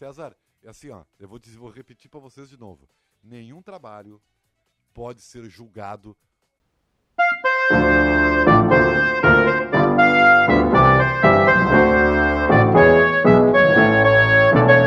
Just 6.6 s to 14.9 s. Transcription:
7.19 7.31 F5 medium
7.44 8.43 C5 medium
7.70 8.44 D2 medium
7.70 8.44 D3 medium
7.70 8.44 F3 soft
7.70 8.44 A3 soft
7.70 8.45 F4 medium
8.46 8.68 A1 medium
8.46 8.69 A1 medium
8.46 8.68 A2 medium
8.46 8.68 D3 medium
8.46 8.68 F3 soft
8.46 8.69 A3 soft
8.46 8.68 F4 medium
8.46 8.58 D5 medium
8.71 8.94 D2 medium
8.71 8.93 D3 medium
8.71 8.94 A#3 soft
8.71 8.94 C4 soft
8.71 8.93 F4 medium
8.71 9.19 C5 medium
9.23 9.45 D2 medium
9.23 9.45 D3 medium
9.23 9.45 A#3 soft
9.23 9.45 C4 soft
9.23 9.45 F4 medium
9.23 9.49 A#4 medium
9.47 9.58 C5 medium
9.72 10.46 G1 medium
9.72 10.46 G2 medium
9.72 10.45 D3 soft
9.72 10.46 G3 soft
9.72 10.46 B3 soft
9.72 9.84 D5 medium
9.77 10.47 F4 medium
9.98 10.46 F5 medium
10.48 10.70 D2 medium
10.48 10.70 D3 medium
10.48 10.70 G3 soft
10.48 10.70 B3 soft
10.48 10.70 F4 medium
10.48 10.61 E5 medium
10.72 10.95 C2 medium
10.72 10.96 C2 medium
10.72 10.95 C3 medium
10.72 10.95 E3 medium
10.72 10.95 G3 soft
10.72 10.95 C4 soft
10.72 10.95 G4 medium
10.72 11.00 D5 medium
10.99 11.23 C5 medium
11.23 11.45 G1 medium
11.23 11.46 G1 medium
11.23 11.46 G2 medium
11.23 11.46 E3 medium
11.23 11.46 G3 soft
11.23 11.46 C4 soft
11.23 11.46 G4 medium
11.23 11.47 E5 medium
11.47 11.74 C2 soft
11.47 12.45 C5 medium
11.55 11.62 B1 soft
11.61 11.68 C2 soft
11.66 11.74 C#2 soft
11.72 12.45 D2 medium
11.72 12.47 D2 medium
11.72 12.46 D3 medium
11.72 12.45 A3 soft
11.72 12.46 C4 soft
11.72 12.46 F#4 medium
12.49 12.71 A1 medium
12.49 12.72 A1 medium
12.49 12.71 A2 medium
12.49 12.71 D3 medium
12.49 12.71 A3 soft
12.49 12.71 C4 soft
12.49 12.71 F#4 medium
12.49 12.62 D5 medium
12.74 12.96 E2 medium
12.74 12.97 E2 medium
12.74 12.96 E3 medium
12.74 12.96 G#3 soft
12.74 12.96 B3 soft
12.74 12.97 G#4 medium
12.74 13.23 C#5 medium
13.24 13.47 B1 medium
13.24 13.48 B1 medium
13.24 13.47 B2 medium
13.24 13.47 E3 medium
13.24 13.47 G#3 soft
13.24 13.47 B3 soft
13.24 13.47 G#4 medium
13.24 13.37 E5 medium
13.52 13.76 G1 soft
13.52 14.02 C#5 medium
13.58 13.64 F#1 soft
13.64 13.70 G1 soft
13.70 13.76 G#1 medium
13.74 14.49 A1 medium
13.74 14.49 A2 medium
13.74 14.48 E3 soft
13.74 14.49 A3 soft
13.74 14.49 C#4 soft
13.74 14.50 A4 medium
14.04 14.50 C#5 medium
14.51 14.87 E1 medium
14.51 14.87 E2 medium
14.51 14.87 E3 medium
14.51 14.87 A3 soft
14.51 14.87 C#4 soft
14.56 14.87 A4 medium
14.56 14.61 D5 medium
14.68 14.87 C#5 medium

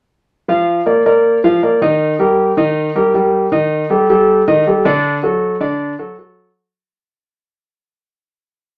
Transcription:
0.48 0.80 F3 medium
0.48 0.80 F4 medium
0.48 0.80 F5 medium
0.86 1.02 A#3 medium
0.86 1.02 A#4 medium
0.86 1.02 D5 medium
1.06 1.37 A#3 medium
1.06 1.37 A#4 medium
1.06 1.37 D5 medium
1.44 1.59 F3 medium
1.44 1.59 F4 medium
1.44 1.59 F5 medium
1.63 1.78 A#3 medium
1.63 1.78 A#4 medium
1.63 1.79 D5 medium
1.81 2.13 D#3 medium
1.81 2.13 D#4 medium
1.81 2.13 D#5 medium
2.19 2.50 G3 medium
2.19 2.51 G4 medium
2.19 2.51 A#4 medium
2.57 2.88 D#3 medium
2.57 2.89 D#4 medium
2.57 2.89 D#5 medium
2.95 3.11 G3 medium
2.95 3.11 G4 medium
2.95 3.11 A#4 medium
3.14 3.45 G3 medium
3.14 3.45 G4 medium
3.14 3.46 A#4 medium
3.52 3.83 D#3 medium
3.52 3.83 D#4 medium
3.52 3.83 D#5 medium
3.90 4.06 G3 medium
3.90 4.06 G4 medium
3.90 4.06 A4 medium
4.09 4.41 G3 medium
4.09 4.41 G4 medium
4.09 4.41 A4 medium
4.47 4.63 D#3 medium
4.47 4.63 D#4 medium
4.47 4.63 D#5 medium
4.67 4.82 G3 medium
4.67 4.82 G4 medium
4.67 4.82 A4 medium
4.85 5.16 D3 medium
4.85 5.17 D4 medium
4.85 5.17 D5 medium
5.23 5.54 F#3 medium
5.23 5.54 F#4 medium
5.23 5.55 A4 medium
5.60 5.92 D3 medium
5.60 5.92 D4 medium
5.60 5.92 D5 medium
5.99 6.15 F#3 medium
5.99 6.15 F#4 medium
5.99 6.15 A4 medium
6.18 6.50 F#3 medium
6.18 6.50 F#4 medium

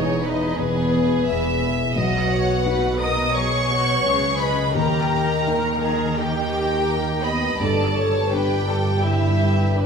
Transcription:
0.00 0.50 E1 soft
0.00 0.50 E2 soft
0.00 2.00 E2 soft
0.00 0.92 B3 soft
0.00 1.93 B3 soft
0.00 0.22 D#4 soft
0.00 1.94 E4 soft
0.00 1.27 G#4 soft
0.00 1.94 G#4 soft
0.00 0.24 C#5 medium
0.00 0.22 D#5 medium
0.23 0.58 D#4 medium
0.23 2.00 E4 soft
0.23 0.58 B4 soft
0.23 0.58 D#5 medium
0.57 1.20 E1 medium
0.57 1.19 E2 medium
0.57 1.96 B2 soft
0.57 1.27 B3 soft
0.57 1.28 G#4 medium
0.57 1.27 B4 medium
0.93 2.31 B3 soft
1.27 1.89 E1 medium
1.27 1.89 E2 soft
1.27 1.62 B3 soft
1.27 2.00 G#4 soft
1.27 1.62 B4 medium
1.27 1.97 E5 medium
1.63 2.00 E5 soft
1.96 2.63 B1 soft
1.96 4.02 B1 medium
1.96 4.01 B2 medium
1.96 4.79 B2 soft
1.96 2.96 F#4 medium
1.96 2.31 D#5 medium
1.96 2.96 F#5 medium
2.32 3.70 B3 soft
2.32 2.67 C#5 medium
2.66 4.72 B3 soft
2.66 4.72 D#4 soft
2.66 4.05 F#4 soft
2.66 4.72 F#4 soft
2.66 3.00 B4 medium
3.00 3.36 A#4 soft
3.00 3.35 D#5 medium
3.00 4.40 D#5 soft
3.00 3.35 D#6 medium
3.35 4.79 F#3 soft
3.35 3.71 G#4 soft
3.35 4.40 C#5 medium
3.35 4.40 C#6 medium
3.71 4.79 B3 soft
3.71 4.06 F#4 soft
4.05 4.74 C#2 soft
4.05 4.74 C#3 soft
4.05 4.79 F#4 soft
4.05 4.76 G#4 soft
4.40 4.76 B4 medium
4.40 7.64 D#5 soft
4.40 4.75 B5 medium
4.75 5.44 D#2 soft
4.75 7.61 D#2 medium
4.75 7.61 D#3 soft
4.75 7.64 D#3 soft
4.75 5.45 G4 medium
4.75 5.80 A#4 medium
4.75 5.80 A#5 medium
5.12 6.52 D#4 soft
5.47 7.57 A#3 soft
5.47 7.57 D#4 soft
5.47 5.83 A#4 medium
5.47 7.57 G5 soft
5.82 6.18 G#4 soft
5.82 6.17 A#4 medium
5.82 7.24 G5 soft
5.82 6.17 A#5 medium
6.17 7.64 A#3 soft
6.17 6.87 G4 soft
6.17 7.25 G4 medium
6.17 7.25 G5 medium
6.54 7.64 D#4 soft
6.88 7.64 G4 soft
6.88 7.25 A#4 soft
7.24 7.60 B3 medium
7.24 7.60 D#5 medium
7.24 9.85 G5 soft
7.24 7.60 B5 medium
7.60 9.85 G1 medium
7.60 9.85 G2 soft
7.60 8.30 G2 soft
7.60 9.85 G2 soft
7.60 8.32 A4 soft
7.60 7.95 D5 soft
7.60 8.32 A5 medium
7.96 9.38 B3 soft
7.96 8.32 C#5 medium
8.31 9.85 B3 soft
8.31 9.85 D4 soft
8.31 9.03 G4 medium
8.31 9.76 G4 soft
8.31 9.85 G4 soft
8.31 8.68 B4 medium
8.31 9.03 G5 medium
8.67 9.03 A4 soft
8.67 9.85 D5 soft
9.03 9.85 D3 soft
9.03 9.77 E4 medium
9.03 9.77 G4 soft
9.03 9.77 E5 medium
9.39 9.85 B3 soft
9.77 9.85 D4 soft
9.77 9.85 G4 soft
9.77 9.85 B4 soft
9.77 9.85 D5 medium

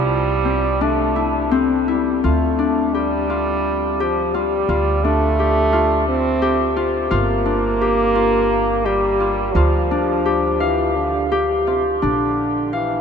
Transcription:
0.00 2.20 C2 medium
0.00 0.85 G3 medium
0.00 0.44 C4 medium
0.00 0.81 D4 medium
0.00 1.16 E4 medium
0.45 1.51 C4 medium
0.81 1.62 A3 medium
0.81 2.58 D4 medium
1.16 1.88 E4 medium
1.51 4.51 C4 medium
1.88 2.22 G3 medium
1.88 2.30 E4 medium
2.24 4.66 D2 medium
2.24 2.96 A3 medium
2.24 3.29 F4 medium
2.59 5.04 D4 medium
2.94 4.03 G3 medium
2.94 4.00 G4 medium
3.30 4.34 F4 medium
4.00 4.37 F3 medium
4.00 5.39 G4 medium
4.34 5.06 G3 medium
4.34 4.69 F4 medium
4.69 7.08 D2 medium
4.69 5.72 F4 medium
5.04 6.07 A3 medium
5.04 7.45 D4 medium
5.39 6.41 G4 medium
5.73 6.76 F4 medium
6.08 6.82 C4 medium
6.42 7.81 G4 medium
6.76 7.10 F4 medium
7.11 9.51 G1 medium
7.11 8.88 A#3 loud
7.11 8.15 F4 medium
7.46 9.91 D4 medium
7.81 8.85 G4 medium
8.15 9.20 F4 medium
8.86 9.55 G3 medium
8.86 10.25 G4 medium
9.20 9.55 F4 medium
9.53 12.00 D2 medium
9.53 10.61 F3 medium
9.53 11.67 F4 medium
9.91 12.02 D4 medium
10.26 11.31 G4 medium
10.60 10.97 E3 medium
10.60 12.27 F5 medium
10.96 11.40 D3 medium
11.32 13.01 G4 medium
11.67 11.83 C3 medium
11.67 13.01 F4 medium
12.02 13.01 A#1 medium
12.02 12.75 D3 medium
12.02 13.01 D4 medium
12.73 13.01 E3 medium
12.73 13.01 F5 medium

